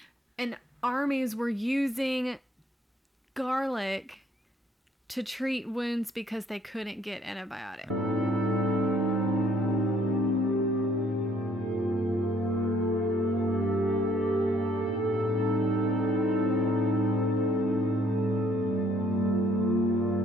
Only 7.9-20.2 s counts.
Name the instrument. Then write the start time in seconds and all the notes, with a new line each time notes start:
ambient pad
Already playing: A2 G3 C4 D#4 A4
9.27 G4
11.09 G2 A#3 F4 A4
12.91 G4
14.72 A2 G3 C4 D#4
18.36 G2 A#3 F4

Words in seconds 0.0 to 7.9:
and armies were using garlic to treat wounds because they couldn't get antibiotics.